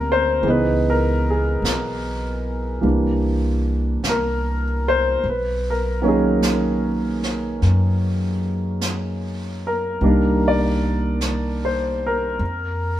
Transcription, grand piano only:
Already playing: G3 A#3 C4 D4 D#4 A#4
0.12 C5
0.42 E3 G#3 B3
0.47 D#4 B4
0.90 A#4
1.30 G#4
2.81 E3 G3 A#3 D4
4.09 A#4
4.88 C5
5.29 B4
5.70 A#4
6.02 D#3 F#3 A#3 C#4
6.08 G#4
9.67 A#4
10.01 D#3 G3 A#3 D4
10.48 D5
11.65 C5
12.06 A#4

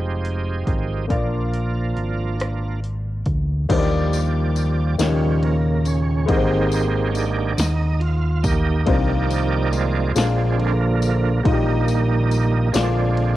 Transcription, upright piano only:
Already playing: G#3 D#4 F4 C5
1.08 A#2 A#3 D4 F4 D5
3.69 D#3 A#3 D4 D#4 G4 C5
3.78 D5
4.98 D#3 A#3 C#4 D#4 G4 C#5
6.26 G#2 G#3 C4 D#4 G4 A#4
6.37 C5
8.86 C3 A#3 D4 D#4 F4 C5
10.15 A#2 G#3 A#3 D4 F4 A#4
11.44 A#2 A#3 D#4 F4
11.53 G4
12.73 A#2 A#3 D4 F4 G#4 D5

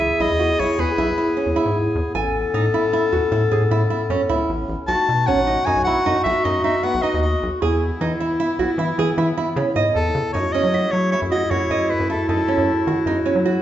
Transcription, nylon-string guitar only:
0.00 E4
0.20 E4
0.40 F#4
0.59 E4
0.79 G#4
0.98 E4
1.18 E4
1.37 C#4
1.56 E4
2.15 G#5
2.54 D#4
2.74 E4
2.93 E4
3.12 F#4
3.32 E4
3.51 G#4
3.71 E4
3.90 E4
4.10 C#4
4.29 E4
4.88 F#4
5.28 C#4
5.47 D#4
5.66 D#4
5.87 E4
6.06 D#4
6.26 F#4
6.45 D#4
6.64 D#4
6.83 B3
7.03 D#4
7.62 G#4
8.01 D#4
8.20 E4
8.40 E4
8.59 F#4
8.79 E4
8.99 G#4
9.18 E4
9.37 E4
9.57 C#4
9.76 D#5
10.34 D#4
10.54 C#4
10.74 F#4
11.13 E4
11.32 F#4
11.51 F#4
11.71 D#5
12.10 E4
12.29 D#4
12.48 C#4
12.87 F#4
13.07 D#4
13.26 C#4
13.45 F#4

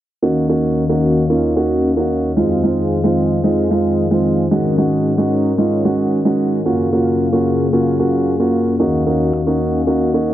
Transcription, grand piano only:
0.23 A#3 C#4 D#4 F#4
0.49 A#3 C#4 D#4 F#4
0.89 A#3 C#4 D#4 F#4
1.30 A#3 C#4 D#4 F4
1.56 A#3 C#4 D#4 F#4
1.97 A#3 C#4 D#4 F#4
2.37 G#3 C4 D#4 F4
2.64 G#3 C4 D#4 F4
3.04 G#3 C4 D#4 F4
3.44 G#3 C4 D#4 F4
3.71 G#3 C4 D#4 F4
4.11 G#3 C4 D#4 F4
4.51 G#3 C#4 D#4 F#4
4.78 G#3 C#4 D#4 F#4
5.18 G#3 C#4 D#4 F#4
5.58 G#3 C#4 D#4 F4
5.85 G#3 C#4 D#4 F#4
6.25 G#3 C#4 D#4 F#4
6.66 A#3 C#4 F4 F#4
6.93 A#3 C#4 F4 F#4
7.33 A#3 C#4 F4 F#4
7.73 A#3 C#4 F4 F#4
7.99 A#3 C#4 F4 F#4
8.40 A#3 C#4 F4 F#4
8.80 A#3 C#4 D#4 F#4
9.06 A#3 C#4 D#4 F#4
9.47 A#3 C#4 D#4 F#4
9.87 A#3 C#4 D#4 F#4
10.14 A#3 C#4 D#4 F#4

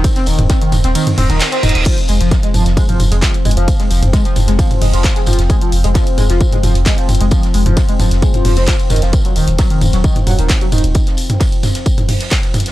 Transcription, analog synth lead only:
0.16 C4
0.27 D#3
0.50 C4
0.61 D#3
0.84 C4
0.95 D#3
1.18 C4
1.30 D#3
1.52 C4
1.63 D#3
1.86 F3
2.09 G#3
2.21 F3
2.43 G#3
2.54 F3
2.77 G#3
2.89 F3
3.12 G#3
3.22 F3
3.45 G#3
3.57 F3
3.80 G#3
3.90 F3
4.13 G#3
4.25 F3
4.48 G#3
4.59 F3
4.81 G#3
4.93 F3
5.16 G#3
5.27 F3
5.50 G#3
5.61 F3
5.84 G#3
5.95 F3
6.18 G#3
6.30 F3
6.52 G#3
6.63 F3
6.86 G#3
6.98 F3
7.21 G#3
7.31 F3
7.54 G#3
7.66 F3
7.89 G#3
8.00 F3
8.22 G#3
8.34 F3
8.45 F3
8.57 C4
8.68 F3
8.91 D#3
9.02 F3
9.25 F#3
9.36 D#3
9.59 F#3
9.71 D#3
9.93 F#3
10.04 D#3
10.27 F#3
10.39 D#3
10.62 F#3
10.72 D#3

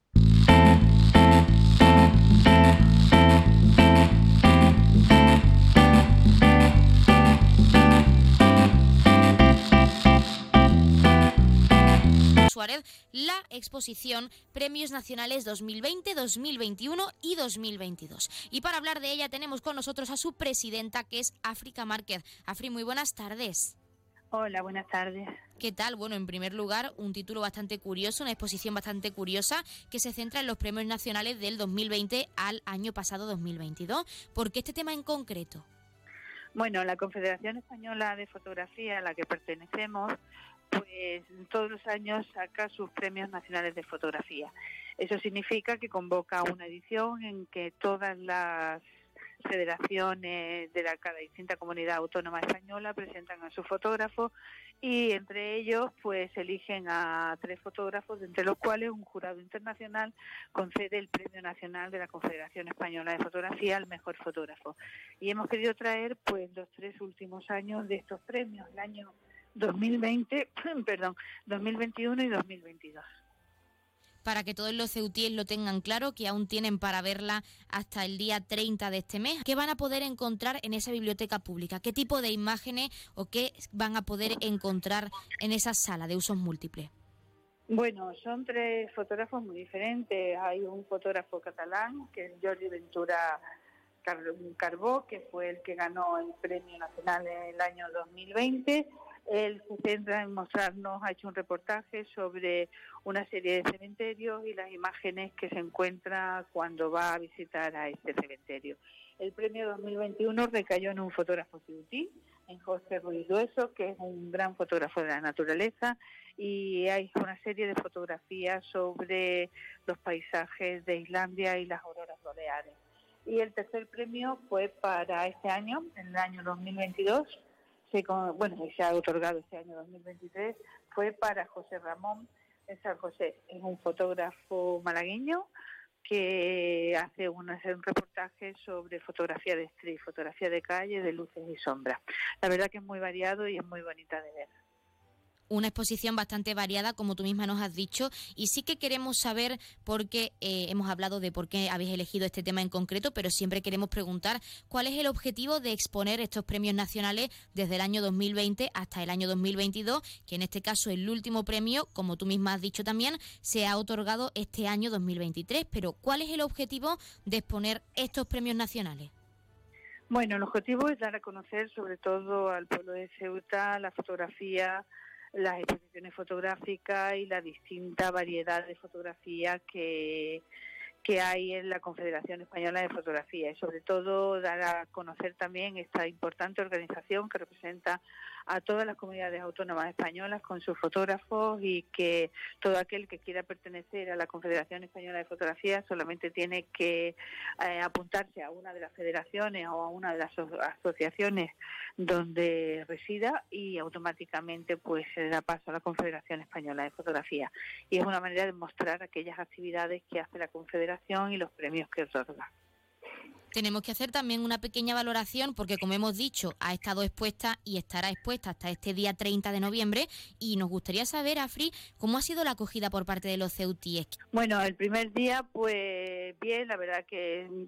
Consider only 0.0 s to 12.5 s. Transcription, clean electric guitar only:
0.48 C4 E4 A4
1.15 C4 E4 A4
1.80 C4 E4 A4
2.46 C4 E4 A4
3.12 C4 E4 A4
3.78 C4 E4 A4
4.44 C4 E4 G4
5.10 C4 E4 A4
5.76 B3 D4 G4
6.42 B3 D4 G4
7.08 B3 D4 G4
7.74 B3 D4 G4
8.40 C4 E4 G4
9.06 C4 E4 G4
9.39 C4 E4 G4
9.72 C4 E4 G4
10.05 C4 E4 G4
10.54 C4 E4 G4
11.04 B3 E4 G4
11.71 B3 E4 G4
12.37 B3 E4 A4

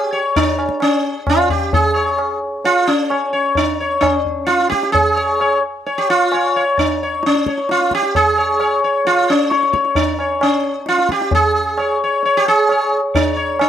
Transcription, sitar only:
Already playing: G4
0.13 C#5
0.36 D4
0.82 C#4
1.29 F4
1.50 G4
1.74 G#4
1.96 C#5
2.65 F4
2.87 C#4
3.11 C#5
3.33 C#5
3.57 D4
3.80 C#5
4.01 D4
4.13 C#4
4.47 F4
4.70 G4
4.92 G#4
5.16 C#5
5.41 C#5
5.86 C#5
5.98 G4
6.10 F4
6.34 C#5
6.56 C#5
6.79 D4
7.03 C#5
7.26 C#4
7.47 C#5
7.71 F4
7.95 G4
8.16 G#4
8.38 C#5
8.60 C#5
8.84 C#5
9.07 F4
9.30 C#4
9.52 C#5
9.73 C#5
9.96 D4
10.20 C#5
10.43 C#4
10.89 F4
11.12 G4
11.35 G#4
11.79 C#5
12.04 C#5
12.25 C#5
12.37 G4
12.48 G#4
12.71 C#5
13.15 D4
13.36 C#5
13.61 D4

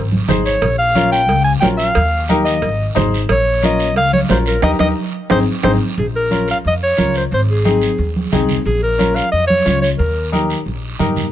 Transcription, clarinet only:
Already playing: C5
0.45 C#5
0.78 F5
1.12 G5
1.44 G#5
1.60 G5
1.77 F5
2.45 D#5
3.31 C#5
3.65 D#5
3.97 F5
4.13 C#5
4.31 C5
4.48 A#4
4.64 D#5
4.80 D#5
5.32 C5
5.64 C5
5.99 G#4
6.16 A#4
6.51 F5
6.67 D#5
6.83 C#5
7.17 C5
7.34 C5
7.51 G#4
8.66 G#4
8.83 A#4
9.15 F5
9.32 D#5
9.47 C#5
9.82 C#5
9.98 A#4

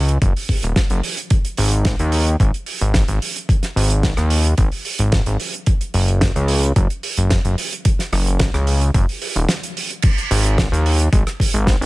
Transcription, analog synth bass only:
Already playing: C#2
0.22 F#1
0.63 D#1
0.91 F#1
1.58 G#1
2.00 D#2
2.40 G#1
2.81 G#1
3.08 G#1
3.76 G#1
4.17 D#2
4.58 G#1
4.99 G#1
5.27 G#1
5.94 F#1
6.36 C#2
6.76 F#1
7.18 F#1
7.45 F#1
8.13 F#1
8.54 C#2
8.94 F#1
9.36 D#1
10.31 G#1
10.72 D#2
11.13 G#1
11.54 G#1
11.81 G#1

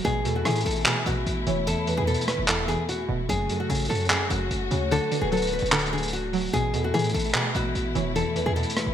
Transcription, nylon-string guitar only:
0.05 G#4
0.36 F#4
0.45 G#4
0.66 A4
0.87 G#4
1.07 F#4
1.67 A4
1.97 G#4
2.07 A4
2.28 B4
2.48 A4
2.68 G#4
2.89 F#4
3.29 G#4
3.60 F#4
3.70 G#4
3.89 A4
4.10 G#4
4.30 F#4
4.92 A4
5.21 G#4
5.33 A4
5.53 B4
5.72 A4
5.93 G#4
6.13 F#4
6.53 G#4
6.84 F#4
6.94 G#4
7.14 A4
7.35 G#4
7.56 F#4
8.16 A4
8.46 G#4
8.56 A4
8.76 B4

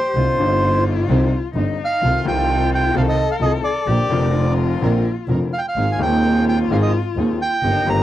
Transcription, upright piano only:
0.16 C2 C3 D3 G3 C4 D#4
0.38 G1 G2 G3 C4 D4
0.42 D#4
1.09 C2 C3 D3 G3 C4 D#4
1.55 G1 G2 D3 G3 C4 D#4
2.02 C2 C3 D#3 A3 C4 F4
2.23 C2 C3 D#3 A3 C4 F4
2.93 C2 C3 D#3 A3 C4 F4
3.39 C2 C3 D#3 A3 C4 F4
3.87 A#1 A#2 D3 A#3 C4 F4
4.08 F1 F2 D3 A#3 C4
4.13 F4
4.81 A#1 A#2 D3 A#3 C4 F4
5.28 F1 F2 D3 A#3 C4 F4
5.76 G#1 G#2 D#3 G#3 C4 G#4
5.98 D#1 D#2 D#3 G#3 C4
6.02 G#4
6.70 G#1 G#2 D#3 G#3 C4 G#4
7.17 D#1 D#2 D#3 G#3 C4 G#4
7.63 G1 G2 D#3 A#3 C4 G4
7.84 G1 G2 D#3 A#3 C4
7.89 G4

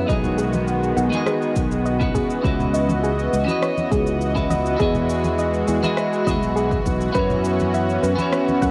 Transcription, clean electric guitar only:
0.07 B3 D#4 F#4
0.11 G#4 D#5
1.10 B3 D#4 F#4
1.15 G#4 D#5
1.99 C#4 E4 F#4 B4 F#5
2.42 C#4 E4 F#4
2.47 B4 D#5
3.45 C#4 E4 F#4
3.50 B4 D#5
4.35 C#4 E4 F#4 B4 F#5
4.77 B3 E4 F#4
4.82 G#4 D#5
5.83 B3 E4 F#4 G#4 D#5
6.25 B3 E4 F#4
6.29 G#4 D#5
7.12 B3 C#4 E4
7.17 F#4 C#5
8.16 B3 C#4 E4
8.20 F#4 C#5

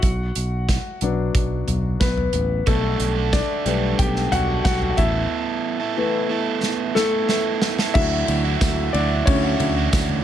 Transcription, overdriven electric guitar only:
2.66 B2 G3 A3 D4 A4
3.15 A3 D4 A4
3.65 G3 A3 D4 A4
4.31 G3 A3 D4 A4
4.64 G3 A3 D4 A4
4.97 A3 B3 E4 A4
5.80 B3 E4 A4
6.29 A3 B3 E4 A4
6.95 A3 B3 E4 A4
7.28 A3 B3 E4 A4
7.78 B3 E4 A4
7.95 D3 E3 A3 E4 F#4
8.44 D3 E3 A3 E4 F#4
8.94 E3 A3 E4 F#4
9.43 A3 E4 F#4
9.76 D3 E3 A3 E4 F#4

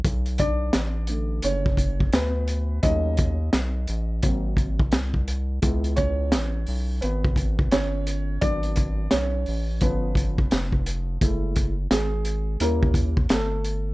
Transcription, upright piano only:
0.39 D4 D5
1.09 D3 A3
1.44 C#4 C#5
2.14 B3 B4
2.83 F#3 A3 C#4 D#4 D#5
4.23 F#3 A#3 C4
5.62 G#3 B3 E4
5.96 C#4 C#5
7.01 B3 B4
7.72 C#4 C#5
8.41 F#3 B3 D4 D5
9.11 C#4 C#5
9.82 F3 B3 C#4 B4
11.21 G#3 A3 E4
11.91 G#3 G#4
12.60 G3 A#3 C#4 E4 A#4
13.30 A3 A4

